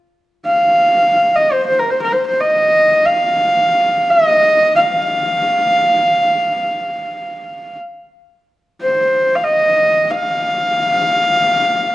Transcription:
0.46 F5
1.36 D#5
1.52 C5
1.67 C5
1.79 A#4
1.90 C5
2.02 A#4
2.12 C5
2.27 C5
2.40 D#5
3.06 F5
4.11 D#5
4.76 F5
8.82 C5
9.36 F5
9.44 D#5
10.11 F5

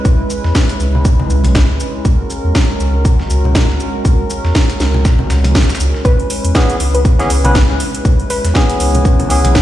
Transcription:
Already playing: G#3 C#4 E4 B4
0.05 C#2, kick, shaker
0.30 shaker
0.44 E2, snare
0.55 kick, snare, shaker
0.69 closed hi-hat
0.80 C#2, shaker
0.95 low conga
1.05 kick, shaker
1.20 high conga, low conga
1.30 C#2, shaker
1.44 B1, closed hi-hat, high conga, low conga
1.55 kick, snare, shaker
1.69 C#2
1.80 shaker
2.05 C#2 F#4 A#4, kick, shaker
2.30 shaker
2.45 E2
2.55 kick, snare, shaker
2.80 C#2, shaker
3.05 kick, shaker
3.20 snare, high conga
3.30 C#2, shaker
3.44 C#2, high conga, low conga
3.55 kick, snare, shaker
3.70 C#2, snare
3.80 shaker
4.05 C#2, kick, shaker
4.30 shaker
4.45 E2, snare
4.55 kick, snare, shaker
4.70 closed hi-hat
4.80 C#2, snare, shaker
4.94 low conga
5.05 kick, snare, shaker
5.19 high conga, low conga
5.30 C#2, snare, shaker
5.44 closed hi-hat, high conga, low conga
5.55 kick, snare, shaker
5.62 snare, shaker
5.70 snare, shaker
5.75 snare, shaker
5.80 C#2, shaker
5.94 snare
6.05 C#2 G#3 E4 B4, kick, shaker
6.20 closed hi-hat
6.30 open hi-hat, shaker
6.45 E2, closed hi-hat
6.54 E3 B3 C#4 G#4, kick, snare, shaker
6.70 closed hi-hat
6.80 C#2, open hi-hat, shaker
6.95 B4, closed hi-hat
7.05 kick, shaker
7.19 E3 B3 C#4 G#4, snare, closed hi-hat, high conga
7.30 C#2, open hi-hat, shaker
7.44 B1 E3 B3 C#4 B4, closed hi-hat, high conga, low conga
7.55 kick, snare, shaker
7.70 C#2, snare
7.80 open hi-hat, shaker
7.95 closed hi-hat
8.05 C#2, kick, shaker
8.20 closed hi-hat
8.30 B4, open hi-hat, shaker
8.45 E2, snare, closed hi-hat
8.54 E3 B3 C#4 G#4, kick, snare, shaker
8.70 closed hi-hat
8.80 C#2, open hi-hat, shaker
8.95 closed hi-hat, low conga
9.05 kick, shaker
9.19 closed hi-hat, high conga, low conga
9.29 C#2 E3 B3 C#4 G#4, open hi-hat, shaker
9.45 B1, closed hi-hat, high conga, low conga
9.55 kick, snare, shaker

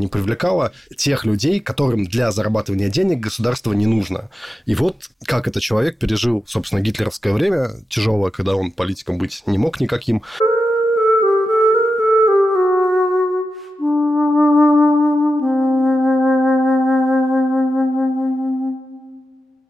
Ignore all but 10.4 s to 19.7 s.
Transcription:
10.46 A#4
10.97 A4
11.23 G4
11.47 A4
11.74 A#4
11.99 A4
12.28 G4
12.55 F#4
13.79 D4
15.41 C4

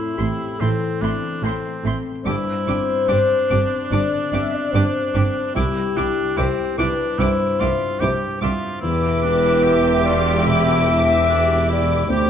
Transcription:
Already playing: A2 C4 E4 A4
0.17 A1 A2 A3 C4 E4 G4 C6
0.59 A1 A2 E3 A3 C4 E4 A4 C6
1.00 A1 A2 A3 C4 D4 E4 C6
1.42 A1 A2 A3 C4 E4 A4 C6
1.83 A1 A2 A3 C4 E4 C6
2.24 G1 G2 D4 E4 G4 C5 D6
2.66 G1 G2 C4 D4 G4 D6
3.08 G1 G2 D4 G4 C5 D6
3.50 G1 G2 C4 D4 G4 D6
3.91 G1 G2 D3 D4 G4 D5 D6
4.32 G1 G2 C4 D4 G4 E5 D6
4.54 D5
4.72 G1 G2 D4 G4 C5 D6
5.14 G1 G2 C4 D4 G4 D6
5.54 C2 E4 G4 D6
5.96 C2 D4 E4 G4 D6
6.37 C2 C4 E4 G4 C5 D6
6.78 C2 D4 E4 G4 B4 D6
7.19 C2 G2 E4 G4 C5 D6
7.59 C2 F4 G4 E5 D6
8.00 C2 E4 G4 C5 D6
8.41 C2 F4 G4 E5 D6
8.81 E1 E2 E4 G4 B4 E5 D6
9.23 D4
9.64 G4
10.04 F4 D5 E5
10.46 B2 E4 E5
10.88 E4
11.29 D4 G4
11.69 E4 D5
12.08 D2 C4 G4 C5 D6

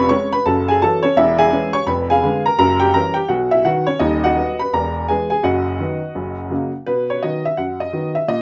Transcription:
Already playing: F1 F2 B4 C#5 B5 C#6
0.09 G#3 C#4 C#5 C#6
0.33 B4 B5
0.46 F#1 F#2 A4 A5
0.68 G#4 G#5
0.82 E3 F#3 C#4 A4 A5
1.03 C#4 C#5
1.17 E1 E2 E4 E5
1.38 G#4 E5 G#5
1.51 E3 G#3 C#4
1.73 C#5 C#6
1.86 F1 F2 B4 B5
2.10 G#4 F5 G#5
2.23 D3 G#3 B3
2.46 A#4 A#5
2.59 F#1 F#2 A#4 A#5
2.80 G4 G5
2.94 E3 G3 C#4 A#4 A#5
3.14 G4 G5
3.29 B1 B2 F#4 F#5
3.51 E4 E5
3.65 D#3 F#3 B3 F#4 F#5
3.87 C#4 C#5
3.99 D#1 D#2 D#4 D#5
4.24 F#4 D#5 F#5
4.36 F#3 B3
4.59 B4 B5
4.73 E1 E2 A#4 A#5
5.08 E3 G#3 B3 G#4 G#5
5.30 G#4 G#5
5.43 F#1 F#2 F#4 D#5 F#5
5.79 D#3 F#3 B3
6.15 F#1 F#2
6.50 C#3 F#3 A#3
6.87 B2 B4
7.10 C#5
7.23 D#3 F#3 B3 D#5
7.45 E5
7.57 F#2 F#5
7.80 D#5
7.93 D#3 F#3 B3
8.15 E5
8.28 A#2 D#5

